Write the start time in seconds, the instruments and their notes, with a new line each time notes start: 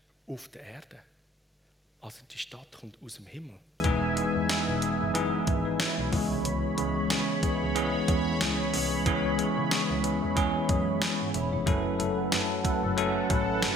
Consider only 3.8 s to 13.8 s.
Already playing: tine electric piano E3 G#3 B3 D#4 G#4, analog polysynth G#3 E4 B4, analog synth pad E5 G#5
3.84 double bass E1, tine electric piano E3 G#3 B3 D#4 G#4, kick, closed hi-hat
4.16 tine electric piano E3 G#3 B3 D#4 G#4, closed hi-hat
4.35 double bass E2
4.49 tine electric piano E3 G#3 B3 D#4 G#4, snare, closed hi-hat, tambourine
4.67 double bass E1
4.82 tine electric piano E3 G#3 B3 D#4 G#4, closed hi-hat
5.00 double bass F#1
5.14 tine electric piano E3 G#3 B3 D#4 G#4, closed hi-hat
5.47 double bass G#1, tine electric piano B3 G#4, kick, closed hi-hat
5.65 tine electric piano D#4 B4
5.80 tine electric piano E4 C#5, snare, closed hi-hat, tambourine
5.98 double bass B1, tine electric piano F#4 D#5
6.12 double bass C#2, tine electric piano E3 G#3 B3 C#4 G#4, analog polysynth G#3 E4 C#5, analog synth pad C#5 B5, kick, open hi-hat
6.31 double bass C2
6.45 double bass C#2, closed hi-hat
6.77 double bass C#2, tine electric piano E3 G#3 B3 C#4 G#4, closed hi-hat
7.10 double bass C#3, tine electric piano E3 G#3 B3 C#4 G#4, snare, closed hi-hat, tambourine
7.43 tine electric piano E3 G#3 B3 C#4 G#4, kick, closed hi-hat
7.61 double bass C#2
7.75 tine electric piano E3 G#3 B3 C#4 G#4, closed hi-hat
8.08 double bass E2, tine electric piano E3 G#3 B3 C#4 G#4, kick, closed hi-hat
8.40 double bass C#2, tine electric piano E3 G#3 B3 C#4 G#4, snare, closed hi-hat, tambourine
8.73 double bass C2, tine electric piano E3 G#3 B3 C#4 G#4, open hi-hat
9.05 double bass C#2, tine electric piano E3 G#3 B3 C#4 G#4, kick, closed hi-hat
9.38 tine electric piano E3 G#3 B3 C#4 G#4, closed hi-hat
9.57 double bass C#3
9.71 tine electric piano E3 G#3 B3 C#4 G#4, snare, closed hi-hat, tambourine
9.90 double bass C#2
10.03 tine electric piano E3 G#3 B3 C#4 G#4, closed hi-hat
10.22 double bass E2
10.36 tine electric piano E3 G#3 B3 C#4 G#4, kick, closed hi-hat
10.69 double bass F#2, tine electric piano E3 G#3 B3 C#4 G#4, kick, closed hi-hat
11.02 snare, closed hi-hat, tambourine
11.20 double bass G#2, tine electric piano F#5
11.34 double bass E1, tine electric piano G#4 E5, closed hi-hat
11.52 double bass F1, tine electric piano E4 C#5
11.66 double bass F#1, tine electric piano F#3 A3 C#4 E4 A4, analog polysynth F#3 E4 B4, analog synth pad A4 F#5, kick, closed hi-hat
11.99 double bass F#1, tine electric piano F#3 A3 C#4 E4 A4, closed hi-hat
12.31 double bass F#2, tine electric piano F#3 A3 C#4 E4 A4, snare, closed hi-hat, tambourine
12.64 tine electric piano F#3 A3 C#4 E4 A4, kick, closed hi-hat
12.83 double bass F#1
12.97 tine electric piano F#3 A3 C#4 E4 A4, closed hi-hat
13.29 double bass A1, tine electric piano F#3 A3 C#4 E4 A4, kick, closed hi-hat
13.62 double bass F#1, tine electric piano F#3 A3 C#4 E4 A4, snare, closed hi-hat, tambourine